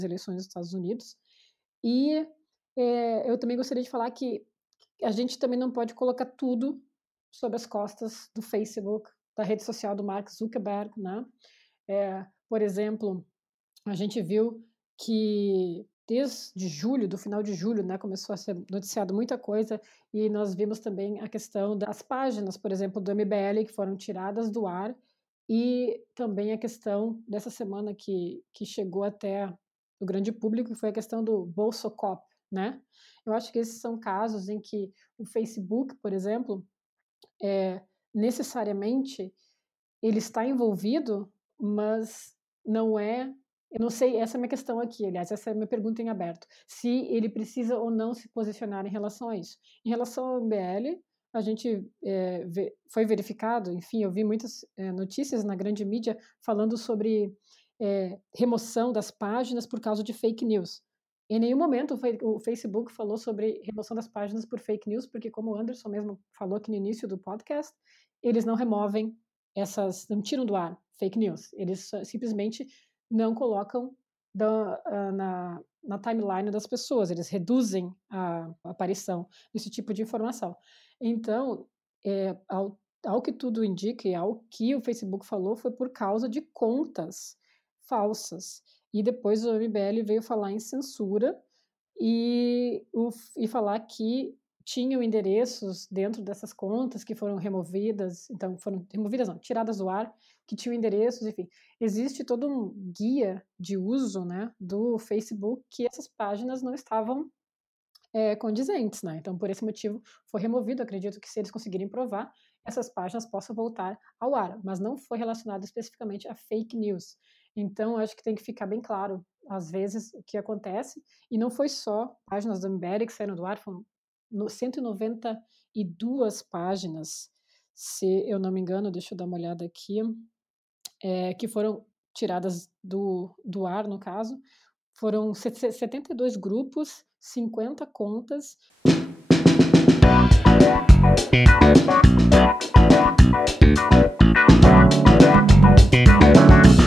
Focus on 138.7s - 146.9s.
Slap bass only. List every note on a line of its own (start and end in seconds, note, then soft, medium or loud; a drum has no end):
140.02 140.25 B1 loud
140.46 140.57 A1 medium
140.75 muted slap bass stroke soft
140.89 141.11 F#1 medium
141.18 muted slap bass stroke soft
141.33 141.44 B2 medium
141.61 141.72 D2 medium
142.04 142.19 B1 medium
142.19 142.30 A#1 loud
142.33 142.44 B1 loud
142.76 142.87 A1 medium
143.05 muted slap bass stroke soft
143.19 143.30 B1 medium
143.48 muted slap bass stroke soft
143.62 143.73 D2 medium
143.91 144.02 B1 medium
144.06 muted slap bass stroke soft
144.20 144.31 A1 medium
144.49 144.60 A#1 medium
144.63 144.85 B1 loud
145.06 145.17 A1 medium
145.35 muted slap bass stroke soft
145.50 145.72 F#1 medium
145.77 muted slap bass stroke soft
145.93 146.03 B2 medium
146.21 146.32 D2 medium
146.64 146.75 B1 medium
146.78 146.87 A#1 medium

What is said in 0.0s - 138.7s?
eleições dos Estados Unidos. E é, eu também gostaria de falar que a gente também não pode colocar tudo sobre as costas do Facebook, da rede social do Mark Zuckerberg, né? É, por exemplo, a gente viu que desde julho, do final de julho, né, começou a ser noticiado muita coisa e nós vimos também a questão das páginas, por exemplo, do MBL que foram tiradas do ar e também a questão dessa semana que, que chegou até o grande público, que foi a questão do Bolsocop, né? Eu acho que esses são casos em que o Facebook, por exemplo, é, necessariamente ele está envolvido, mas não é eu não sei, essa é a minha questão aqui, aliás, essa é a minha pergunta em aberto. Se ele precisa ou não se posicionar em relação a isso. Em relação ao MBL, a gente é, foi verificado, enfim, eu vi muitas é, notícias na grande mídia falando sobre é, remoção das páginas por causa de fake news. Em nenhum momento o Facebook falou sobre remoção das páginas por fake news, porque como o Anderson mesmo falou aqui no início do podcast, eles não removem essas, não tiram do ar fake news. Eles simplesmente não colocam da, uh, na, na timeline das pessoas, eles reduzem a, a aparição desse tipo de informação. Então, é, ao, ao que tudo indica e ao que o Facebook falou, foi por causa de contas falsas. E depois o MBL veio falar em censura e, o, e falar que tinham endereços dentro dessas contas que foram removidas, então foram removidas não, tiradas do ar, que tinham endereços, enfim. Existe todo um guia de uso, né, do Facebook que essas páginas não estavam é, condizentes, né? Então, por esse motivo, foi removido. Acredito que se eles conseguirem provar, essas páginas possam voltar ao ar, mas não foi relacionado especificamente a fake news. Então, acho que tem que ficar bem claro, às vezes, o que acontece. E não foi só páginas do MBL que saíram do ar, foram 192 páginas, se eu não me engano, deixa eu dar uma olhada aqui, é, que foram tiradas do, do ar, no caso. Foram 72 grupos, 50 contas.